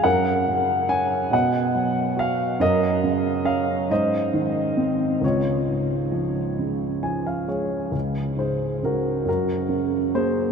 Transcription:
0.04 F#2 A#4 F#5
0.48 C#3
0.89 C#4 G#5
1.31 B2 D#5 F#5
1.75 F#3
2.17 F#4 F5
2.60 F#2 A#4 D#5
3.04 C#3
3.45 C#4 F5
3.89 G#2 C5 D#5
4.34 D#3
4.77 C4
5.21 C#2 F4 C#5
5.67 G#2
6.12 F3
6.59 C#3
7.03 F3 G#5
7.26 F5
7.48 G#3 C#5
7.92 C#2
8.36 G#2 G#4 C5
8.83 C#3 F#4 A#4
9.25 F#2 F#4 A#4
9.69 C#3
10.14 A#3 G#4 C5

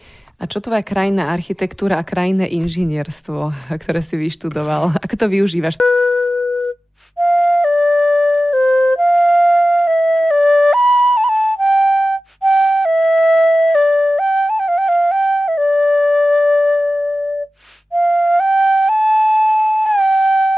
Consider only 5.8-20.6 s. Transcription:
Already playing: B4
7.18 F5
7.64 D5
8.53 C5
8.98 F5
9.87 E5
10.31 D5
10.73 B5
11.17 A5
11.24 B5
11.29 A5
11.58 G5
12.42 G5
12.85 E5
13.75 D5
14.19 G5
14.50 A5
14.59 G5
14.68 F5
14.78 G5
14.88 F5
15.11 G5
15.48 E5
15.58 D5
17.92 F5
18.40 G5
18.89 A5
19.86 G5

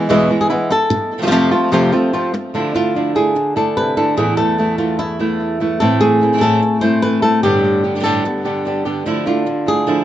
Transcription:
0.09 E2 B2 E3 G#3 B3 E4
0.29 E3 G#3 B3 E4
0.41 G#4
0.50 E3 G#3 B3 E4, muted nylon-string guitar stroke
0.70 A4, muted nylon-string guitar stroke
0.91 muted nylon-string guitar stroke
1.18 C3 F3 A3 C4 F4
1.23 C3 F3 A3 C4 F4
1.27 C3 F3 A3 C4 F4
1.32 F2 C3 F3 A3 C4 F4
1.52 F3 A3 C4 F4
1.72 F2 C3 F3 A3 C4 F4
1.93 F3 A3 C4 F4
2.13 F3 A3 C4 F4, muted nylon-string guitar stroke
2.34 muted nylon-string guitar stroke
2.54 D3 F3 A3 D4 E4 F4
2.74 A3 D4 E4 F4
2.95 F3 A3 D4 E4
3.15 A3 D4 E4 G#4
3.35 muted nylon-string guitar stroke
3.56 A3 D4 E4 A4
3.77 C3 B4
3.97 D3 A3 D4 E4 A4
4.17 E2 A2 E3 A3 B3 E4 G#4
4.37 E3 A3 B3 E4 A4
4.58 E3 A3 B3 E4
4.78 E3 A3 B3 E4 F4
4.99 E4, muted nylon-string guitar stroke
5.19 E3 A3 B3 E4
5.60 E3 A3 B3 E4
5.80 A2 E3 A3 C4 E4 A4
6.01 A3 G#4
6.21 A3 C4 E4
6.33 E3 A3 C4 E4
6.37 E3 A3 C4 E4
6.41 A2 E3 A3 C4 E4 A4
6.62 muted nylon-string guitar stroke
6.81 A3 C4 E4 C5
7.02 E3 A3 C4 E4 B4
7.22 A3 C4 E4 A4
7.43 G2 A2 D3 G3 B3 D4 G4
7.64 D3
7.84 D3 G3 B3 G4
7.95 A2 D3 G3 B3 G4
8.00 A2 D3 G3 B3 G4 A4
8.04 G2 A2 D3 G3 B3 G4
8.25 B3, muted nylon-string guitar stroke
8.45 D3 G3 B3 G4
8.65 D3 G3 B3 D4 G4
8.85 D3 G3 B3 G4
9.06 D3 F3 A3 D4 E4
9.26 A3 D4 E4 F4
9.46 muted nylon-string guitar stroke
9.66 A3 D4 E4 G#4
9.86 D3 F3 A3 D4 E4

